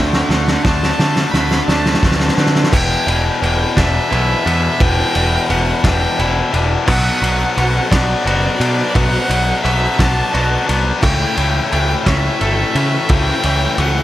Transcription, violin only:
Already playing: G5
0.31 F#5
0.63 A5
1.32 B5
1.67 A5
2.73 G5
3.42 G5
3.78 E5
4.81 G5
5.51 F#5
5.84 G5
6.90 F#5
7.57 F#5
7.91 D5
8.95 F#5
9.63 E5
9.98 A5
11.02 G5
11.71 G5
12.06 E5
13.10 G5
13.80 F#5

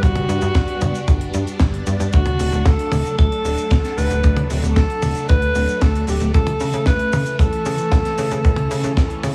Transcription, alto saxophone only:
0.02 F#4
2.13 F#4
2.66 A4
3.18 A4
3.97 B4
4.76 A4
5.29 B4
5.81 A4
6.08 G4
6.34 A4
6.87 B4
7.39 A4

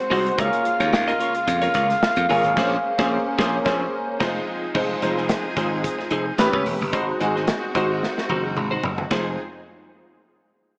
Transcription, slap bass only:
0.11 C2
0.38 C#2
0.80 D#2
0.93 D#2
1.48 F2
1.75 C#2
2.17 F2
2.29 G1
2.44 G#1
2.57 A#1
2.99 A#1
3.38 A#1
3.65 A#1
4.20 F1
4.75 F1
5.02 F1
5.57 G#1
6.11 F1
6.38 A1
6.53 C#2
6.66 E1
6.81 F#1
6.93 G#1
7.21 G#1
7.75 G#1
8.29 F#1
8.57 G#1
8.85 F#1
9.11 F1

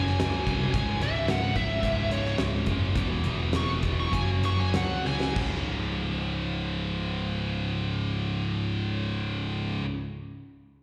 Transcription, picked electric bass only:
Already playing: F#1
0.21 C#2
0.47 C2
0.74 C#1
1.01 C#1
1.29 C#1
1.56 C#1
1.83 C#1
2.40 C#1
2.67 F#1
2.96 E1
3.25 E1
3.54 E1
3.83 E1
4.13 F#1
4.44 F#1
4.75 C#2
5.06 C#2
5.36 C#1

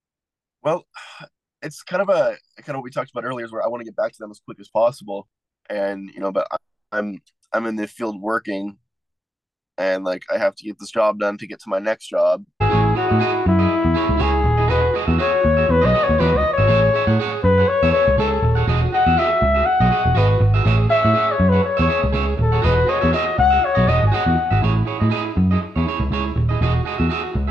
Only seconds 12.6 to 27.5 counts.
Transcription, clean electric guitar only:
12.60 F#4 G#4 E5
12.69 E4 G#4 C#5
12.83 muted clean electric guitar stroke
12.95 E4 G#4 C#5
13.08 E4 G#4 D#5
13.19 E4 G#4 D#5
13.33 muted clean electric guitar stroke
13.45 muted clean electric guitar stroke
13.59 E4 G#4 D#5
13.83 muted clean electric guitar stroke
13.94 E4 G#4 C#5
14.08 muted clean electric guitar stroke
14.17 E4 G#4 C#5
14.33 muted clean electric guitar stroke
14.44 muted clean electric guitar stroke
14.57 E4 G#4 D#5
14.68 F#4 G#4 D#5
14.82 muted clean electric guitar stroke
14.94 F#4 G#4 D#5
15.07 F#4 G#4 E5
15.18 F#4 G#4 E5
15.33 muted clean electric guitar stroke
15.43 muted clean electric guitar stroke
15.57 F#4 G#4 E5
15.68 muted clean electric guitar stroke
15.81 F#4 G#4 D#5
15.93 F#4 G#4 D#5
16.06 muted clean electric guitar stroke
16.18 F#4 G#4 D#5
16.33 muted clean electric guitar stroke
16.42 muted clean electric guitar stroke
16.58 F#4 G#4 E5
16.68 G#4 C#5 E5
16.83 muted clean electric guitar stroke
16.94 G#4 C#5 E5
17.07 G#4 C#5 F#5
17.19 G#4 C#5 F#5
17.33 muted clean electric guitar stroke
17.45 muted clean electric guitar stroke
17.58 G#4 C#5 F#5
17.68 muted clean electric guitar stroke
17.83 G#4 C#5 E5
17.92 G#4 C#5 E5
18.07 muted clean electric guitar stroke
18.18 G#4 C#5 E5
18.31 muted clean electric guitar stroke
18.43 muted clean electric guitar stroke
18.55 G#4 C#5 F#5
18.67 F#4 G#4 D#5
18.82 muted clean electric guitar stroke
18.92 F#4 G#4 D#5
19.06 F#4 G#4 E5
19.17 F#4 G#4 E5
19.31 muted clean electric guitar stroke
19.42 muted clean electric guitar stroke
19.55 F#4 G#4 E5
19.66 muted clean electric guitar stroke
19.81 F#4 G#4 D#5
19.90 F#4 G#4 D#5
20.04 muted clean electric guitar stroke
20.15 F#4 G#4 D#5
20.30 muted clean electric guitar stroke
20.40 muted clean electric guitar stroke
20.54 F#4 G#4 E5
20.65 G#4 C#5 E5
20.78 muted clean electric guitar stroke
20.89 G#4 C#5 E5
21.03 G#4 C#5 F#5
21.14 G#4 C#5 F#5
21.28 muted clean electric guitar stroke
21.38 muted clean electric guitar stroke
21.52 G#4 C#5 F#5
21.64 muted clean electric guitar stroke
21.77 G#4 C#5 E5
21.88 G#4 C#5 E5
22.03 muted clean electric guitar stroke
22.12 G#4 C#5 E5
22.27 muted clean electric guitar stroke
22.37 muted clean electric guitar stroke
22.52 G#4 C#5 F#5
22.62 F#4 G#4 D#5
22.76 muted clean electric guitar stroke
22.87 F#4 G#4 D#5
23.01 F#4 G#4 E5
23.12 F#4 G#4 E5
23.27 muted clean electric guitar stroke
23.38 muted clean electric guitar stroke
23.50 F#4 G#4 E5
23.62 muted clean electric guitar stroke
23.75 F#4 G#4 D#5
23.86 F#4 G#4 D#5
24.01 muted clean electric guitar stroke
24.12 F#4 G#4 D#5
24.26 muted clean electric guitar stroke
24.37 muted clean electric guitar stroke
24.51 F#4 G#4 E5
24.62 E4 G#4 C#5
24.75 muted clean electric guitar stroke
24.85 E4 G#4 C#5
25.00 E4 G#4 D#5
25.10 E4 G#4 D#5
25.25 muted clean electric guitar stroke
25.36 muted clean electric guitar stroke
25.51 E4 G#4 D#5
25.62 muted clean electric guitar stroke
25.76 E4 G#4 C#5
25.87 E4 G#4 C#5
26.01 muted clean electric guitar stroke
26.12 E4 G#4 C#5
26.26 muted clean electric guitar stroke
26.36 muted clean electric guitar stroke
26.49 E4 G#4 D#5
26.62 F#4 G#4 D#5
26.75 muted clean electric guitar stroke
26.85 F#4 G#4 D#5
26.98 F#4 G#4 E5
27.09 F#4 G#4 E5
27.23 muted clean electric guitar stroke
27.33 muted clean electric guitar stroke

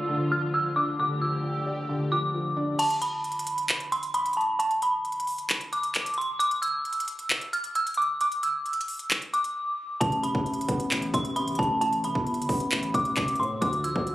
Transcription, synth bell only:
Already playing: E6
0.32 F6
0.54 E6
0.76 D6
1.00 D6
1.22 E6
2.12 D6
2.79 A5
3.02 B5
3.92 C6
4.14 B5
4.37 A5
4.59 A5
4.83 B5
5.73 D6
6.18 C6
6.39 D6
6.62 E6
7.53 F6
7.75 E6
7.97 D6
8.21 D6
8.43 E6
9.34 D6
10.01 A5
10.23 B5
11.14 C6
11.36 B5
11.59 A5
11.81 A5
12.04 B5
12.95 D6
13.40 C6
13.61 D6
13.84 E6

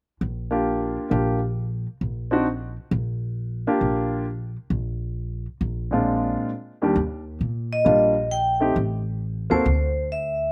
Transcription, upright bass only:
0.21 A#1
1.11 A#1
2.01 A#1
2.91 A#1
3.81 A#1
4.70 A#1
5.61 A#1
6.96 D#2
7.41 A#2
7.86 A#1
8.76 A1
9.51 D#2
9.66 D2

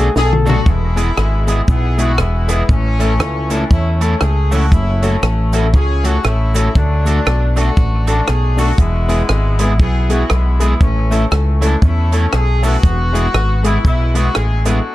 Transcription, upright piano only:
0.46 A3 D4 F#4 A4
0.96 G#3 B3 E4 G#4
1.47 G#3 B3 E4 G#4
1.98 G#3 B3 E4 G#4
2.48 G#3 B3 E4 G#4
2.99 A3 C#4 E4 A4
3.49 A3 C#4 E4 A4
4.01 A3 C#4 E4 A4
4.21 E4 A4
4.51 A3 C#4 E4 A4
5.02 A3 C#4 F#4 A4
5.53 A3 C#4 F#4 A4
6.03 A3 C#4 F#4 A4
6.24 F#4 A4
6.54 A3 C#4 F#4 A4
7.05 A3 D4 F#4 A4
7.56 A3 D4 F#4 A4
8.07 A3 D4 F#4 A4
8.27 F#4 A4
8.56 A3 D4 F#4 A4
9.08 G#3 B3 E4 G#4
9.59 G#3 B3 E4 G#4
10.09 G#3 B3 E4 G#4
10.30 E4 G#4
10.59 G#3 B3 E4 G#4
11.10 A3 C#4 E4 A4
11.61 A3 C#4 E4 A4
12.12 A3 C#4 E4 A4
12.62 A3 C#4 E4 A4
13.12 G#3 B3 E4 G#4
13.63 G#3 B3 E4 G#4
14.14 G#3 B3 E4 G#4
14.35 E4 G#4
14.65 G#3 B3 E4 G#4

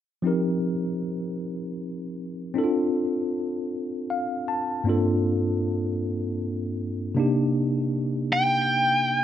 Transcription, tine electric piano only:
0.22 F3 C4 D#4
0.27 G4 A#4
2.54 C4 D4 E4
2.58 A4
2.64 F4
4.10 F5
4.48 A5
4.84 G2 A#3 C4 D4 F4
4.89 A4
7.15 C3 A#3 D4 D#4
7.20 G4

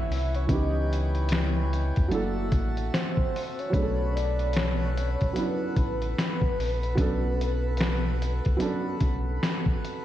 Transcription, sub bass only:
0.10 C2
0.50 C#2
1.98 E2
2.12 F#1
2.53 A1
3.74 B1
5.22 B1
5.77 A1
6.58 A#1
6.98 B1
8.47 C#2
9.01 B1

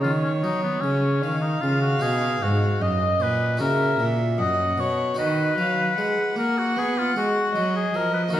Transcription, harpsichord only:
Already playing: A#3 C#4
0.04 D#3
0.44 F#3
0.84 C#3
1.24 D#3
1.63 C#3
1.99 B2 D#4 F#4
2.43 G#2
2.82 F#2
3.20 A#2
3.57 C#3 E4 F#4
3.99 A#2
4.38 F#2
4.78 B2
5.15 D#3 D#4 F#4
5.58 F#3
5.98 G#3
6.36 A#3
6.76 B3
7.16 G#3
7.56 F#3
7.94 F3
8.29 A#3 F#4
8.33 D#3

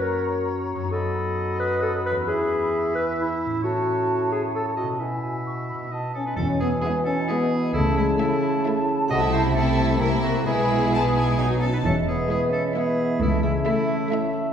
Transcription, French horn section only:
6.16 C#4
6.39 C#4
6.62 B3
6.83 B3
7.06 C#4
7.29 B3
7.74 A3
7.98 G#3
8.18 A3
9.09 F#4
9.32 E4
9.57 C4
10.00 A#3
10.23 A3
10.47 B3
11.62 C#4
11.72 D#4
11.84 C#4
12.08 B3
12.31 B3
12.51 C#4
12.76 B3
13.20 A3
13.43 G#3
13.68 A3

